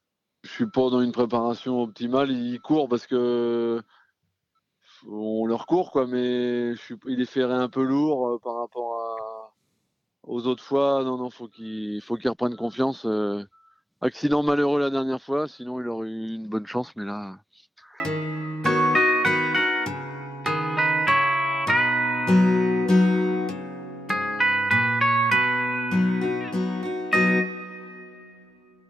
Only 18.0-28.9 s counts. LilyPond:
<<
  \new Staff \with { instrumentName = "Clean electric guitar" } { \time 3/4 \key b \major \tempo 4 = 99 r4 <fis' cis''>8 <fis' dis''>8 <b' fis''>8 <ais' fis''>8 | r4 <b gis'>8 <dis' b'>8 <e' cis''>4 | <dis' b'>2 r4 | r4 gis'8 b'8 b'8 cis''8 |
b'2 r4 | dis''8 r2 r8 | }
  \new Staff \with { instrumentName = "Steel-string acoustic guitar" } { \time 3/4 \key b \major << { r4 <dis b dis' fis'>8 <dis' fis'>8 <dis b dis' fis'>8 <dis' fis'>8 | r2. | r4 <fis b dis' fis'>4 <fis b dis' fis'>4 | r2. |
r4 <fis b dis' fis'>8 <dis' fis'>8 <fis b dis' fis'>8 <dis' fis'>8 | <b, fis b dis' fis'>8 r2 r8 | } \\ { dis2 r4 | cis4 dis4 cis4 | b,2 r4 | cis4 gis,4 ais,4 |
b,2 r4 | r2. | } >> }
>>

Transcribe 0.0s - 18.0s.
je suis pas dans une préparation optimale. Il court parce que on leur court quoi, mais je suis, il est ferré un peu lourd euh, par rapport à, aux autres fois. Non non, faut qu'il faut qu'il reprenne confiance. Accident malheureux la dernière fois, sinon il aurait eu une bonne chance, mais là.